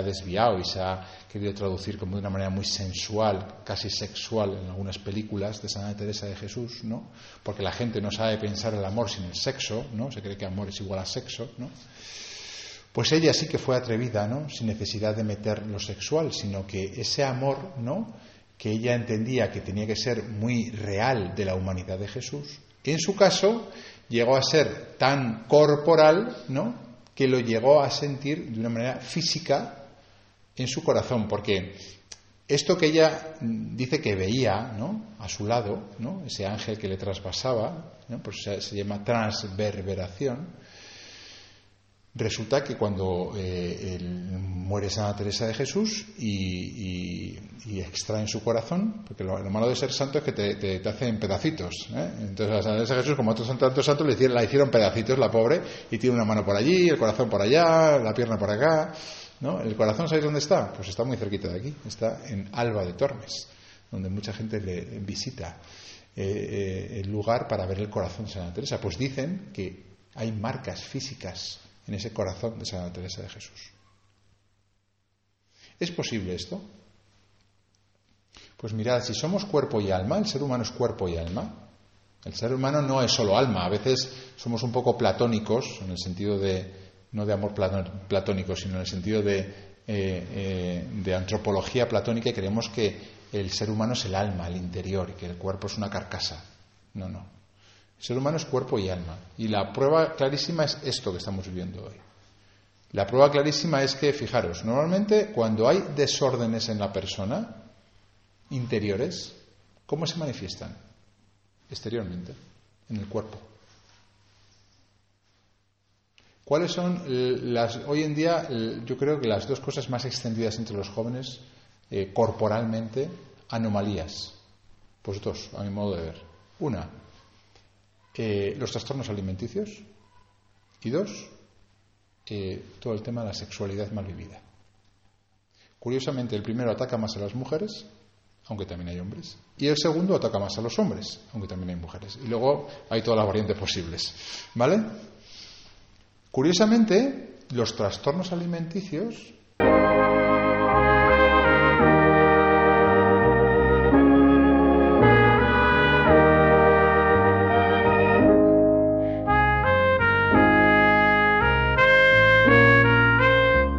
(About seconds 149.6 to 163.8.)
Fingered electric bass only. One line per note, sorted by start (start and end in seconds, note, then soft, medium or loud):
149.64 150.68 G#1 medium
150.72 151.05 C2 medium
151.08 151.41 C#2 medium
151.44 151.76 D2 medium
151.80 152.82 D#2 medium
152.86 153.19 G2 medium
153.21 153.54 B1 medium
153.58 153.91 C2 medium
153.93 154.96 C#2 medium
155.00 155.33 A#1 medium
155.36 155.68 C#2 medium
155.72 156.04 D2 medium
156.07 157.10 D#2 medium
157.14 157.47 G2 medium
157.50 157.82 F#1 medium
157.85 158.18 G1 medium
158.21 159.23 G#1 medium
159.28 159.60 C2 medium
159.63 159.96 F#1 medium
159.99 160.31 G1 medium
160.33 161.36 G#1 medium
161.41 161.73 C2 medium
161.76 162.09 G#1 medium
162.11 162.44 A1 medium
162.46 163.49 A#1 medium
163.54 163.79 C#2 medium